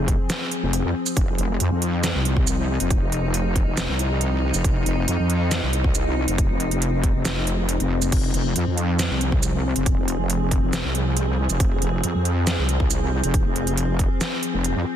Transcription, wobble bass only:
0.00 0.18 F1 loud
0.63 0.83 F1 loud
0.85 0.93 F2 medium
1.17 1.37 F1 medium
1.38 1.58 F1 loud
1.60 1.70 F2 loud
1.71 2.13 F2 loud
2.15 2.78 C2 medium
2.80 3.00 F1 medium
3.02 3.65 F1 loud
3.67 3.87 F1 loud
3.89 4.52 C2 loud
4.54 4.63 F1 medium
4.64 4.85 F1 loud
4.86 5.06 F1 loud
5.08 5.18 F2 loud
5.19 5.61 F2 loud
5.63 6.26 C2 medium
6.28 6.48 F1 medium
6.50 7.13 F1 loud
7.15 7.78 F1 loud
7.80 8.11 F1 loud
8.12 8.32 F1 loud
8.34 8.54 F1 loud
8.56 8.65 F2 loud
8.67 9.09 F2 loud
9.11 9.74 C2 medium
9.76 9.96 F1 loud
9.97 10.61 F1 loud
10.63 10.83 F1 loud
10.84 11.48 C2 loud
11.50 11.58 F1 loud
11.60 11.80 F1 loud
11.82 12.02 F1 loud
12.04 12.13 F2 loud
12.15 12.57 F2 loud
12.58 13.22 C2 loud
13.24 13.44 F1 loud
13.45 14.09 F1 loud
14.54 14.74 F1 loud
14.76 14.85 F2 loud

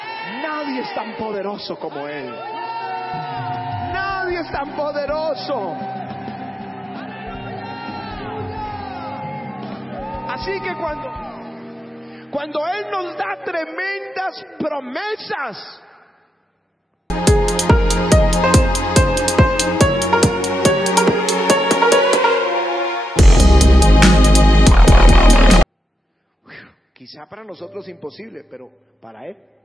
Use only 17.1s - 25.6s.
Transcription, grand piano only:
17.27 17.55 G#4 medium
17.69 17.98 A#4 medium
18.12 18.33 D#5 medium
18.44 18.65 C5 medium
18.96 19.24 C5 medium
19.38 19.67 C5 medium
19.81 20.02 C#5 medium
20.13 20.34 A#4 medium
20.65 20.86 C#5 medium
20.97 21.18 A#4 medium
21.50 21.71 C#5 loud
21.82 21.90 A#4 medium
21.92 22.13 C#5 loud
22.24 22.33 A#4 medium

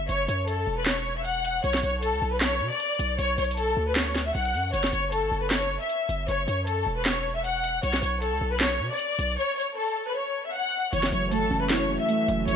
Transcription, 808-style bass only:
0.09 0.28 F#1 loud
0.28 0.66 F#2 loud
0.67 1.60 E1 loud
1.64 1.82 B1 loud
1.83 2.14 B1 loud
2.13 2.21 C#2 loud
2.22 2.62 B1 loud
2.61 2.70 B2 loud
2.99 3.18 B1 loud
3.19 3.37 B1 loud
3.38 3.75 B1 loud
3.77 4.33 D2 loud
4.35 4.56 B1 loud
4.54 4.73 F#2 loud
4.74 4.92 F#1 loud
4.93 5.24 F#1 loud
5.22 5.31 G#1 loud
5.32 5.79 F#1 loud
6.09 6.28 F#1 loud
6.28 6.47 F#1 loud
6.48 6.85 F#2 loud
6.86 7.79 E1 loud
7.83 8.02 B1 loud
8.03 8.34 B1 loud
8.32 8.41 C#2 loud
8.41 8.82 B1 loud
8.80 8.90 B2 loud
9.19 9.37 B1 loud
10.93 11.11 F#1 loud
11.12 11.43 F#1 loud
11.42 11.51 G#1 loud
11.51 11.98 F#1 loud
12.28 12.47 F#1 loud
12.48 12.55 F#1 loud

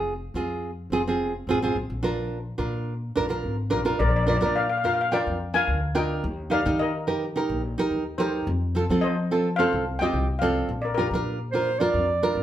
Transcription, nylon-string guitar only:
0.00 0.12 C4 medium
0.00 0.13 F4 medium
0.00 0.13 G#4 medium
0.35 0.69 C4 medium
0.35 0.70 F4 medium
0.35 0.70 G#4 medium
0.92 1.01 C4 medium
0.92 1.01 F4 medium
0.92 1.01 G#4 medium
1.07 1.32 C4 medium
1.07 1.32 F4 medium
1.07 1.33 G#4 medium
1.49 1.57 C4 medium
1.49 1.58 F4 medium
1.49 1.58 G#4 loud
1.62 1.76 C4 medium
1.62 1.76 F4 medium
1.62 1.76 G#4 medium
2.03 2.37 D4 medium
2.03 2.37 F4 medium
2.03 2.38 A#4 medium
2.58 2.93 D4 medium
2.58 2.93 F4 medium
2.58 2.93 A#4 medium
3.16 3.24 D4 medium
3.16 3.25 F4 medium
3.16 3.25 A#4 medium
3.29 3.55 D4 medium
3.29 3.55 F4 medium
3.29 3.55 A#4 medium
3.70 3.80 D4 medium
3.70 3.80 F4 medium
3.70 3.80 A#4 loud
3.85 3.99 D4 medium
3.85 3.99 F4 medium
3.85 3.99 A#4 medium
4.26 4.36 D4 medium
4.26 4.36 F4 medium
4.26 4.37 A#4 medium
4.41 4.67 D4 medium
4.41 4.67 F4 medium
4.41 4.67 A#4 medium
4.84 5.01 D4 medium
4.84 5.01 F4 medium
4.84 5.01 A#4 medium
5.11 5.37 D4 medium
5.11 5.37 F4 medium
5.11 5.38 A#4 medium
5.54 5.79 D4 medium
5.54 5.79 F4 medium
5.54 5.79 A#4 medium
5.95 6.23 D4 medium
5.95 6.23 F4 medium
5.95 6.23 A#4 medium
6.50 6.59 D#4 medium
6.50 6.59 G4 medium
6.50 6.60 A#4 medium
6.66 6.91 D#4 medium
6.66 6.91 G4 medium
6.66 6.91 A#4 medium
7.07 7.24 D#4 medium
7.07 7.25 G4 medium
7.07 7.25 A#4 medium
7.36 7.60 D#4 medium
7.36 7.61 G4 medium
7.36 7.61 A#4 medium
7.78 8.03 D#4 medium
7.78 8.03 G4 medium
7.78 8.03 A#4 loud
8.18 8.46 D#4 medium
8.18 8.47 G4 medium
8.18 8.47 A#4 medium
8.75 8.83 C4 medium
8.75 8.84 F4 medium
8.75 8.84 A4 medium
8.90 9.15 C4 medium
8.90 9.15 F4 medium
8.90 9.15 A4 medium
9.31 9.48 C4 medium
9.31 9.48 F4 medium
9.31 9.48 A4 medium
9.59 9.84 C4 medium
9.59 9.84 F4 medium
9.59 9.84 A4 medium
10.01 10.26 C4 medium
10.01 10.26 F4 medium
10.01 10.26 G4 medium
10.41 10.69 C4 medium
10.41 10.69 F4 medium
10.41 10.70 A4 medium
10.97 11.06 D4 medium
10.97 11.06 F4 medium
10.97 11.07 A#4 medium
11.13 11.37 D4 medium
11.13 11.38 F4 medium
11.13 11.38 A#4 medium
11.53 11.70 D4 medium
11.53 11.71 F4 medium
11.53 11.71 A#4 medium
11.80 12.06 D4 medium
11.80 12.06 F4 medium
11.80 12.06 A#4 medium
12.23 12.43 D4 medium
12.23 12.43 F4 medium
12.23 12.43 A#4 medium

